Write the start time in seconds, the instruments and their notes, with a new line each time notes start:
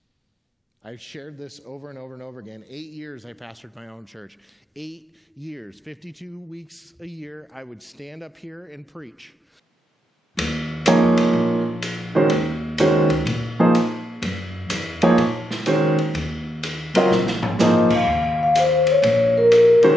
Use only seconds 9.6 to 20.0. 10.37 upright bass D#2, ride
10.86 grand piano F3 A#3 D#4 G#4 C#5, hi-hat pedal, ride
11.02 upright bass F2
11.17 upright bass C#2, ride
11.33 upright bass A#1
11.82 hi-hat pedal, ride
12.15 grand piano D#3 G#3 C#4 F#4 C5
12.30 upright bass D#2, ride
12.78 grand piano D#3 G#3 C#4 F#4 C5, hi-hat pedal, ride
13.09 upright bass C#2, ride
13.26 upright bass A#2, ride
13.60 grand piano F3 A#3 D#4 G#4 C5
13.75 hi-hat pedal, ride
14.22 upright bass F#2, ride
14.70 upright bass E2, hi-hat pedal, ride
15.02 grand piano F3 A#3 D#4 G#4 C#5, ride
15.17 upright bass A#2, ride
15.51 snare
15.66 grand piano D#3 G#3 C#4 F#4 C5, hi-hat pedal, ride
15.98 ride
16.14 upright bass D#2, ride
16.63 hi-hat pedal, ride
16.94 upright bass C#2, grand piano F#3 C4 F4 A#4 D#5, ride
17.10 upright bass A#1, snare
17.27 snare
17.43 floor tom
17.59 grand piano F3 A#3 D#4 G#4 C5, vibraphone D#5, snare, hi-hat pedal
17.90 kick, crash
17.95 vibraphone F5
18.06 upright bass D#2
18.43 vibraphone F5
18.55 vibraphone C5, hi-hat pedal, ride
18.87 ride
18.91 vibraphone C#5
19.02 upright bass A#1, ride
19.37 vibraphone A#4
19.52 hi-hat pedal, ride
19.82 grand piano D#3 G#3 C#4 F#4 C5, vibraphone C#5, muted upright bass stroke, ride